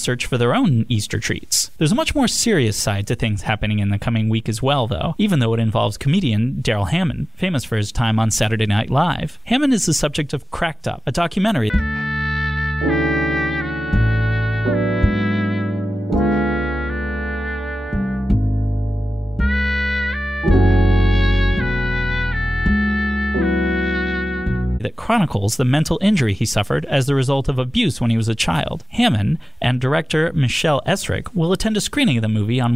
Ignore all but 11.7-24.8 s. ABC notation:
X:1
M:4/4
L:1/16
Q:"Swing" 1/4=55
K:D
V:1 name="Muted trumpet"
A4 G2 F4 E4- E z | C2 D6 z4 B2 d2 | c4 B2 A4 F4- F z |]
V:2 name="Upright piano"
z4 [D,E,CEA]6 [F,B,D]6 | [D,^G,B,^E]16 | [E,F,A,CF]8- [E,F,A,CF]2 [F,B,E]6 |]
V:3 name="Upright bass" clef=bass
D,,8 A,,,4 ^G,,4 | C,,6 =C,,2 ^G,,,4 ^C,,4 | F,,,4 E,,,4 C,,6 B,,,2 |]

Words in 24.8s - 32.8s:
that chronicles the mental injury he suffered as the result of abuse when he was a child. Hammond and director Michelle Esrick will attend a screening of the movie on